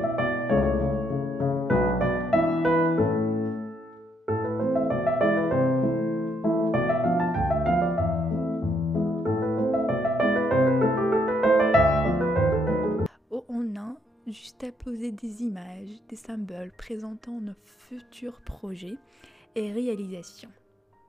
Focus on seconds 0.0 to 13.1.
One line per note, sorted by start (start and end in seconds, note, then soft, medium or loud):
0.00 0.18 B2 soft
0.00 0.46 B3 soft
0.00 0.46 E4 soft
0.00 0.19 E5 medium
0.18 0.49 B2 soft
0.18 0.50 D5 medium
0.49 0.80 C#2 soft
0.49 0.78 C#3 medium
0.49 1.67 A3 soft
0.49 1.67 E4 soft
0.49 0.57 C#5 medium
0.57 0.64 D5 medium
0.63 1.40 C#5 medium
0.80 1.09 C#3 soft
1.10 1.39 C#3 soft
1.40 1.70 C#3 medium
1.70 2.00 B1 medium
1.70 2.00 B2 medium
1.70 2.28 B3 soft
1.70 2.28 D4 soft
1.70 1.88 B4 medium
2.01 2.32 B2 soft
2.01 2.20 D5 medium
2.33 2.64 E3 medium
2.33 2.94 B3 soft
2.33 2.94 D4 soft
2.33 2.62 E5 medium
2.65 2.97 E3 medium
2.65 2.84 B4 medium
2.98 3.44 A2 soft
2.98 3.51 A3 soft
2.98 3.51 C#4 soft
2.98 3.92 A4 medium
4.28 4.59 A2 soft
4.28 4.44 A4 medium
4.44 4.60 B4 soft
4.59 4.83 E3 soft
4.59 4.83 A3 soft
4.59 4.83 C4 soft
4.59 4.76 C5 medium
4.75 4.91 E5 medium
4.90 5.21 B2 soft
4.90 5.06 D5 medium
5.07 5.22 E5 medium
5.21 5.44 E3 soft
5.21 5.44 G#3 soft
5.21 5.44 E4 soft
5.21 5.37 D5 medium
5.37 5.52 B4 medium
5.51 5.81 C3 medium
5.51 6.43 C5 medium
5.82 6.26 E3 soft
5.82 6.26 A3 soft
5.82 6.27 E4 soft
6.44 6.65 E3 soft
6.44 6.66 A3 soft
6.44 6.66 E4 medium
6.74 7.03 B2 medium
6.74 6.89 D5 medium
6.89 7.04 E5 medium
7.04 7.26 F3 soft
7.04 7.26 B3 soft
7.04 7.27 D4 soft
7.04 7.19 F5 medium
7.20 7.35 A5 medium
7.34 7.65 D2 soft
7.34 7.50 G5 medium
7.50 7.66 E5 medium
7.66 7.89 F3 soft
7.66 7.89 B3 soft
7.66 7.82 F5 medium
7.82 7.98 D5 medium
7.98 8.29 E2 soft
7.98 8.55 E5 medium
8.30 8.53 A3 soft
8.30 8.53 C4 soft
8.30 8.54 E4 soft
8.62 8.93 E2 soft
8.94 9.17 G#3 soft
8.94 9.18 B3 soft
8.94 9.18 E4 soft
9.25 9.57 A2 soft
9.25 9.42 A4 medium
9.42 9.58 B4 medium
9.57 9.81 A3 soft
9.57 9.81 C4 soft
9.57 9.81 E4 soft
9.57 9.74 C5 soft
9.74 9.89 E5 medium
9.89 10.19 B2 soft
9.89 10.05 D5 medium
10.05 10.20 E5 medium
10.20 10.43 G#3 soft
10.20 10.43 B3 soft
10.20 10.43 E4 soft
10.20 10.36 D5 medium
10.36 10.51 B4 medium
10.51 10.81 C3 medium
10.51 10.66 C5 medium
10.67 10.82 B4 medium
10.81 11.26 A3 soft
10.81 11.26 E4 soft
10.81 10.97 A4 medium
10.97 11.13 G4 medium
11.12 11.28 A4 medium
11.28 11.43 B4 medium
11.43 11.66 A3 medium
11.43 11.66 E4 medium
11.43 11.59 C5 medium
11.60 11.75 D5 medium
11.74 12.04 D2 medium
11.74 12.05 E5 medium
12.05 12.28 F3 soft
12.05 12.28 B3 soft
12.05 12.28 F4 soft
12.05 12.21 D5 medium
12.21 12.36 B4 medium
12.36 12.66 D#2 soft
12.36 12.51 C5 medium
12.52 12.67 A4 medium
12.67 12.90 F#3 soft
12.67 12.90 A3 soft
12.67 12.91 D#4 soft
12.67 12.83 B4 medium
12.83 12.99 G#4 soft
12.98 13.06 E2 soft
12.98 13.06 A4 medium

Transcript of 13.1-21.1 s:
où on a juste à poser des images, des symboles présentant nos futurs projets et réalisations.